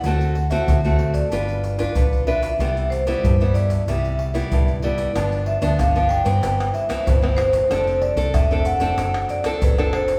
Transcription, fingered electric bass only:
\new Staff \with { instrumentName = "Fingered electric bass" } { \clef bass \time 4/4 \key c \major \tempo 4 = 94 d,4 d,4 g,,4 b,,4 | c,4 g,4 c,4 c,4 | g,,8. d,16 g,,8. g,16 g,,8 r8 g,,4 | f,,8. c,16 f,,8. f,,16 fis,,8 r8 fis,,4 | }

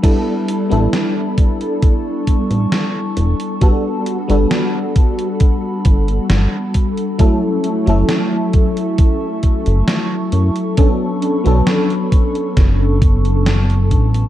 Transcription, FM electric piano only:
\new Staff \with { instrumentName = "FM electric piano" } { \time 4/4 \key a \mixolydian \tempo 4 = 67 <g b d' e' a'>8. <g b d' e' a'>2.~ <g b d' e' a'>16 | <g b d' fis' a'>8. <g b d' fis' a'>2.~ <g b d' fis' a'>16 | <fis a cis' e' a'>8. <fis a cis' e' a'>2.~ <fis a cis' e' a'>16 | <fis b cis' d' a'>8. <fis b cis' d' a'>2.~ <fis b cis' d' a'>16 | }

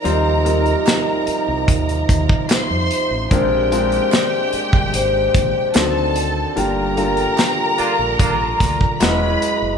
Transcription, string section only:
\new Staff \with { instrumentName = "String section" } { \time 4/4 \key ees \major \tempo 4 = 74 <bes' bes''>2. <c'' c'''>4 | <g' g''>2. <a' a''>4 | <bes' bes''>2. <b' b''>4 | }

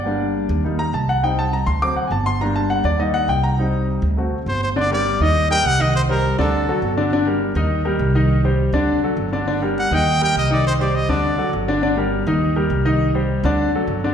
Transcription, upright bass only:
\new Staff \with { instrumentName = "Upright bass" } { \clef bass \time 4/4 \key g \minor \tempo 4 = 204 g,,4. ees,4. c,4~ | c,4. d,4. g,,4~ | g,,4. ees,4. c,4~ | c,4. d,4. g,,4~ |
g,,4. ees,4. c,4~ | c,4. d,4. g,,4~ | g,,4. ees,4. c,4~ | c,4. d,4. g,,4~ |
g,,4. ees,4. c,4~ | c,4. d,4. g,,4~ | g,,4. ees,4. c,4~ | c,4. d,4. g,,4 | }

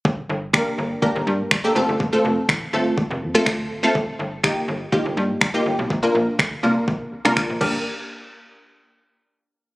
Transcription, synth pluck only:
\new Staff \with { instrumentName = "Synth pluck" } { \time 4/4 \key g \minor \tempo 4 = 123 r4 <bes d' g' bes'>8. r16 <bes d' g' bes'>4 r16 <bes d' g' a'>16 <a c' f' a'>8 | r16 <a c' f' a'>4 r16 <a c' f' a'>4 r16 <a c' f' a'>8. r16 <a c' f' a'>16 | r4 <bes ees' f' g'>8. r16 <bes ees' f' g'>4 r16 <bes ees' f' g'>8. | r16 <bes d' f' bes'>4 r16 <bes d' f' bes'>4 r16 <bes d' f' bes'>8. <bes d' g' bes'>8 |
r1 | }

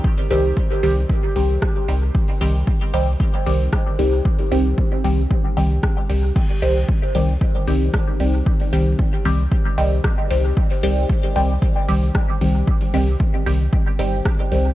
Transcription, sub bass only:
\new Staff \with { instrumentName = "Sub bass" } { \clef bass \time 4/4 \key c \minor \tempo 4 = 114 r8 c,8 r8 c,8 r8 c,8 r8 c,8 | r8 c,8 r8 c,8 r8 c,8 r8 c,8 | r8 c,8 r8 c,8 r8 c,8 r8 c,8 | r8 c,8 r8 c,8 r8 c,8 r8 c,8 |
r8 c,8 r8 c,8 r8 c,8 r8 c,8 | r8 c,8 r8 c,8 r8 c,8 r8 c,8 | r8 c,8 r8 c,8 r8 g,,8 r8 c,8 | }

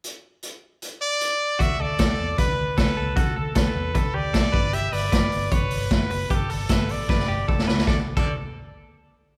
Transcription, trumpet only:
\new Staff \with { instrumentName = "Trumpet" } { \time 4/4 \key d \major \tempo 4 = 153 r2 r8 d''4. | e''8 d''4. b'4 b'4 | a'8 a'8 b'4 a'8 d''4. | e''8 d''4. b'4 b'4 |
a'4 b'8 d''2 r8 | d''16 r8 d''8 r2 r8. | }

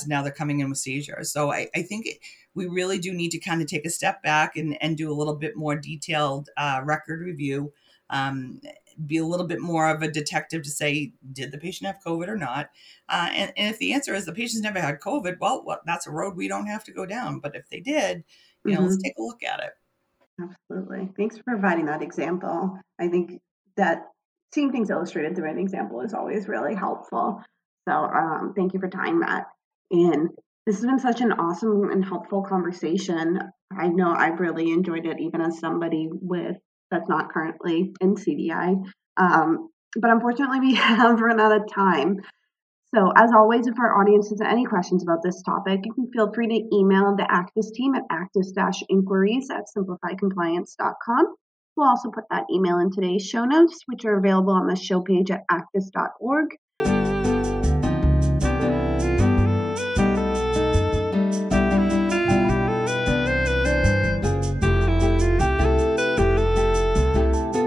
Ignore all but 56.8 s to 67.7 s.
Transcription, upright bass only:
\new Staff \with { instrumentName = "Upright bass" } { \clef bass \time 4/4 \key c \major \tempo 4 = 155 g,,2 d,8 d,16 r16 des,4 | c,2 g,8 g,8 r4 | b,,2 fis,8 fis,8 r4 | b,,2 b,,8 b,,8 r4 |
c,2 g,8 g,,16 r16 fis,,4 | f,,2 c,8 c,8 r4 | f,,2 c,8 c,8 r4 | }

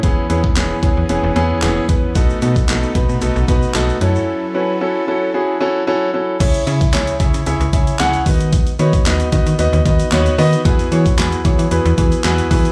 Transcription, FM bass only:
\new Staff \with { instrumentName = "FM bass" } { \clef bass \time 4/4 \key e \major \tempo 4 = 113 e,,8 e,8 e,,8 e,16 e,16 e,,16 e,,16 e,8 e,,8 e,8 | b,,8 b,8 b,,8 b,16 b,16 b,,16 b,,16 b,8 b,,8 fis,8 | r1 | cis,8 cis8 cis,8 cis16 cis16 cis,16 cis,16 cis8 cis,8 dis8~ |
dis8 dis8 dis,8 dis16 dis16 dis,16 dis,16 dis8 dis,8 dis8 | e,8 e8 e,8 e16 e16 e,16 e,16 e8 e,8 e8 | }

